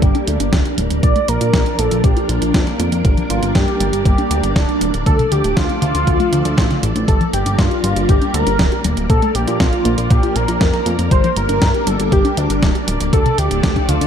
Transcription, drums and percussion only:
0.02 kick, closed hi-hat
0.15 closed hi-hat
0.27 closed hi-hat
0.40 closed hi-hat
0.53 kick, snare, closed hi-hat
0.65 closed hi-hat
0.78 closed hi-hat
0.90 closed hi-hat
1.03 kick, closed hi-hat
1.16 closed hi-hat
1.28 closed hi-hat
1.41 closed hi-hat
1.53 kick, snare, closed hi-hat
1.66 closed hi-hat
1.79 closed hi-hat
1.91 closed hi-hat
2.04 kick, closed hi-hat
2.17 closed hi-hat
2.29 closed hi-hat
2.42 closed hi-hat
2.54 kick, snare, closed hi-hat
2.67 snare, closed hi-hat
2.80 closed hi-hat
2.92 closed hi-hat
3.05 kick, closed hi-hat
3.17 closed hi-hat
3.30 closed hi-hat
3.43 closed hi-hat
3.55 kick, snare, closed hi-hat
3.68 closed hi-hat
3.80 closed hi-hat
3.93 closed hi-hat
4.05 kick, closed hi-hat
4.18 closed hi-hat
4.31 closed hi-hat
4.43 closed hi-hat
4.56 kick, snare, closed hi-hat
4.69 closed hi-hat
4.81 closed hi-hat
4.94 closed hi-hat
5.06 kick, closed hi-hat
5.19 closed hi-hat
5.32 closed hi-hat
5.44 closed hi-hat
5.57 kick, snare, closed hi-hat
5.70 closed hi-hat
5.82 closed hi-hat
5.95 closed hi-hat
6.07 kick, closed hi-hat
6.20 closed hi-hat
6.33 closed hi-hat
6.45 closed hi-hat
6.58 kick, snare, closed hi-hat
6.71 snare, closed hi-hat
6.83 closed hi-hat
6.96 closed hi-hat
7.08 kick, closed hi-hat
7.21 closed hi-hat
7.33 closed hi-hat
7.46 closed hi-hat
7.59 kick, snare, closed hi-hat
7.71 closed hi-hat
7.84 closed hi-hat
7.96 closed hi-hat
8.09 kick, closed hi-hat
8.22 closed hi-hat
8.34 closed hi-hat
8.47 closed hi-hat
8.59 kick, snare, closed hi-hat
8.72 closed hi-hat
8.84 closed hi-hat
8.97 closed hi-hat
9.10 kick, closed hi-hat
9.22 closed hi-hat
9.35 closed hi-hat
9.48 closed hi-hat
9.60 kick, snare, closed hi-hat
9.73 closed hi-hat
9.85 closed hi-hat
9.98 closed hi-hat
10.10 kick, closed hi-hat
10.23 closed hi-hat
10.36 closed hi-hat
10.48 closed hi-hat
10.61 kick, snare, closed hi-hat
10.73 snare, closed hi-hat
10.86 closed hi-hat
10.99 closed hi-hat
11.11 kick, closed hi-hat
11.24 closed hi-hat
11.36 closed hi-hat
11.49 closed hi-hat
11.62 kick, snare, closed hi-hat
11.74 closed hi-hat
11.87 closed hi-hat
12.00 closed hi-hat
12.12 kick, closed hi-hat
12.25 closed hi-hat
12.37 closed hi-hat
12.50 closed hi-hat
12.63 kick, snare, closed hi-hat
12.75 closed hi-hat
12.88 closed hi-hat
13.01 closed hi-hat
13.13 kick, closed hi-hat
13.26 closed hi-hat
13.38 closed hi-hat
13.51 closed hi-hat
13.63 kick, snare, closed hi-hat
13.76 kick, closed hi-hat
13.89 closed hi-hat
14.01 closed hi-hat

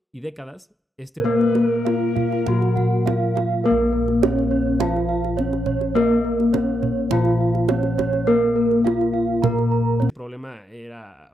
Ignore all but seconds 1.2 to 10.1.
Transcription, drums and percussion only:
1.41 kendang slap
1.55 kendang slap, kendang high
1.86 kendang slap, kendang high
2.16 kendang slap, kendang low
2.32 kendang slap
2.46 kendang low
2.62 kendang slap
2.77 kendang slap, kendang low
3.07 kendang slap, kendang high, kendang low
3.37 kendang slap, kendang high
4.08 kendang slap
4.23 kendang high
4.39 kendang slap
4.80 kendang high, kendang low
4.96 kendang slap
5.24 kendang slap
5.39 kendang low
5.53 kendang slap
5.66 kendang low
5.81 kendang slap
5.96 kendang high
6.40 kendang slap
6.54 kendang high, kendang low
6.83 kendang low
7.11 kendang low
7.25 kendang slap
7.55 kendang slap
7.69 kendang high
7.83 kendang slap
7.99 kendang high, kendang low
8.13 kendang slap
8.71 kendang slap
8.87 kendang high
9.01 kendang slap
9.44 kendang high, kendang low
9.59 kendang slap
10.02 kendang low

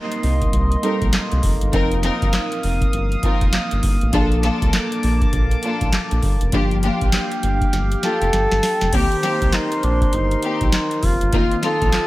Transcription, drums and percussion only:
0.12 closed hi-hat
0.23 open hi-hat
0.41 kick, closed hi-hat
0.53 kick, closed hi-hat
0.72 closed hi-hat
0.83 closed hi-hat
1.01 kick, closed hi-hat
1.13 snare, clap, closed hi-hat
1.32 closed hi-hat
1.43 kick, open hi-hat
1.61 closed hi-hat
1.73 kick, closed hi-hat
1.92 closed hi-hat
2.03 snare, closed hi-hat
2.22 kick, closed hi-hat
2.33 snare, clap, closed hi-hat
2.52 closed hi-hat
2.63 open hi-hat
2.81 kick, closed hi-hat
2.93 closed hi-hat
3.12 closed hi-hat
3.23 kick, closed hi-hat
3.41 kick, closed hi-hat
3.53 snare, clap, closed hi-hat
3.71 closed hi-hat
3.83 kick, open hi-hat
4.01 closed hi-hat
4.13 kick, closed hi-hat
4.32 closed hi-hat
4.43 snare, closed hi-hat
4.62 kick, closed hi-hat
4.73 snare, clap, closed hi-hat
4.92 closed hi-hat
5.03 open hi-hat
5.21 kick, closed hi-hat
5.33 kick, closed hi-hat
5.51 closed hi-hat
5.63 closed hi-hat
5.81 kick, closed hi-hat
5.93 snare, clap, closed hi-hat
6.11 closed hi-hat
6.23 kick, open hi-hat
6.41 closed hi-hat
6.52 kick, closed hi-hat
6.71 closed hi-hat
6.83 closed hi-hat
7.01 kick, closed hi-hat
7.12 snare, clap, closed hi-hat
7.32 closed hi-hat
7.43 closed hi-hat
7.61 kick, closed hi-hat
7.73 snare, closed hi-hat
7.92 closed hi-hat
8.03 snare, closed hi-hat
8.22 closed hi-hat
8.33 snare, closed hi-hat
8.51 snare, closed hi-hat
8.63 snare, open hi-hat
8.81 snare, closed hi-hat
8.93 kick, closed hi-hat, crash
9.12 closed hi-hat
9.23 snare, closed hi-hat
9.42 kick, closed hi-hat
9.52 snare, clap, closed hi-hat
9.72 closed hi-hat
9.83 closed hi-hat
10.01 kick, closed hi-hat
10.13 closed hi-hat
10.31 closed hi-hat
10.43 closed hi-hat
10.61 kick, closed hi-hat
10.72 snare, clap, closed hi-hat
10.91 closed hi-hat
11.03 kick, open hi-hat
11.21 closed hi-hat
11.33 kick, closed hi-hat
11.51 closed hi-hat
11.63 snare, closed hi-hat
11.82 kick, closed hi-hat
11.92 snare, clap, closed hi-hat

